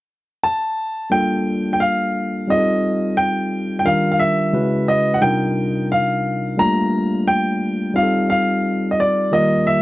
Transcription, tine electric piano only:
1.10 2.45 G3 medium
1.10 2.45 A#3 soft
1.10 2.45 D4 medium
1.10 2.46 F4 medium
1.10 2.46 A4 medium
2.47 3.82 G3 medium
2.47 3.82 C4 medium
2.47 3.83 D#4 medium
2.47 3.83 F4 medium
2.47 2.57 G#4 medium
2.57 3.87 A4 medium
3.84 4.53 D#3 medium
3.84 4.53 G3 medium
3.84 4.53 D4 medium
3.84 4.54 F4 medium
3.84 4.54 A#4 medium
4.53 5.22 C#3 medium
4.53 5.22 G#3 medium
4.53 5.22 C#4 medium
4.53 5.22 E4 medium
4.53 5.22 F#4 medium
4.53 5.22 B4 medium
5.20 6.55 C3 medium
5.20 6.55 G3 medium
5.20 6.56 D4 medium
5.20 6.56 D#4 medium
5.20 6.56 F4 medium
5.20 6.56 A#4 medium
6.57 7.92 G3 medium
6.57 7.93 A3 medium
6.57 7.92 A#3 medium
6.57 7.92 D4 medium
6.57 7.93 F4 medium
7.94 9.28 G3 medium
7.94 9.29 C4 soft
7.94 9.29 D#4 medium
7.94 9.29 F4 medium
7.94 8.03 G4 soft
8.03 9.33 A4 medium
9.32 9.82 D#3 medium
9.32 9.82 G3 medium
9.32 9.82 A#3 medium
9.32 9.82 F4 medium
9.32 9.82 A#4 medium

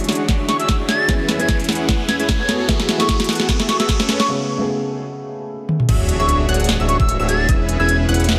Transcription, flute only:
0.49 0.57 C#6 medium
0.60 0.76 E6 medium
0.89 1.13 A6 medium
1.40 1.56 G#6 medium
2.09 2.16 G#6 medium
2.20 2.26 G#6 medium
2.40 2.53 G#6 medium
3.00 3.16 C#6 medium
3.69 3.77 C#6 medium
3.79 3.96 E6 medium
4.19 4.29 C#6 medium
6.19 6.36 C#6 medium
6.89 6.97 C#6 medium
7.00 7.16 E6 medium
7.29 7.53 A6 medium
7.80 7.96 G#6 medium

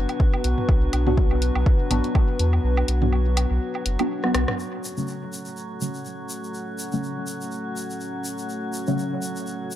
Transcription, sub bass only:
0.44 0.55 B1 medium
0.69 0.88 B1 loud
0.93 1.51 B1 medium
1.55 1.64 B1 medium
1.91 2.01 A1 loud
2.39 2.59 E2 medium
2.64 2.83 B1 loud
2.88 3.46 B1 medium
3.51 3.59 B1 medium
3.86 3.96 F#1 loud
4.35 4.45 B1 medium

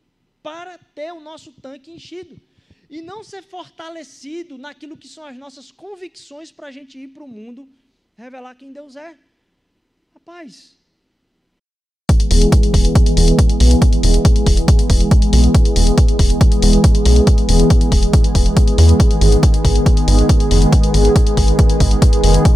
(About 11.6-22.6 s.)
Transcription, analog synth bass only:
12.31 12.46 E1 medium
12.74 12.89 E1 medium
13.17 13.32 E1 medium
13.60 13.75 B1 medium
14.03 14.18 E1 medium
14.47 14.61 E1 medium
14.90 15.05 E1 medium
15.33 15.48 B1 medium
15.76 15.91 E1 medium
16.19 16.34 E1 medium
16.63 16.77 E1 medium
17.06 17.20 B1 medium
17.49 17.64 E1 medium
17.92 18.07 E1 medium
18.35 18.50 E1 medium
18.78 18.93 E2 medium
19.21 19.36 G#1 medium
19.65 19.79 G#1 medium
20.08 20.23 G#1 medium
20.51 20.66 F#1 medium
20.94 21.09 G#1 medium
21.37 21.52 G#1 medium
21.80 21.95 G#1 medium
22.23 22.38 F#1 medium

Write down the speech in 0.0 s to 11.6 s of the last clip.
para ter o nosso tanque enchido. E não ser fortalecido naquilo que são as nossas convicções para a gente ir para o mundo revelar quem Deus é. Rapaz,